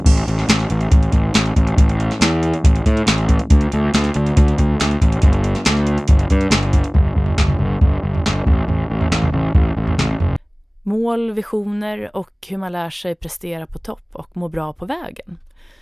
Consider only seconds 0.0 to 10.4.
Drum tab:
CC |x---------------|----------------|----------------|----------------|
HH |-xx-xxxxxxx-xxxx|xxxxx-xxxxxxxxxx|xxx-xxxxxxx-xxxx|xxxxx-xxxxxxxxxx|
SD |---ooo------o---|---oo-------o---|----oo------o---|---ooo------o---|
T2 |----------------|----------------|----------------|----------------|
FT |----------------|----------------|----------------|----------------|
BD |o-------o-o---o-|o-------o-o---o-|o-------o-o---o-|o-------o-o---o-|

CC |----------------|----------------|
HH |----------------|----------------|
SD |----o-------o---|----o-------o---|
T2 |-----oo---------|-----oo-----o-o-|
FT |o--o-o--o--o--o-|o--o-o--o--o--o-|
BD |o-o-o---o-----o-|--------o-------|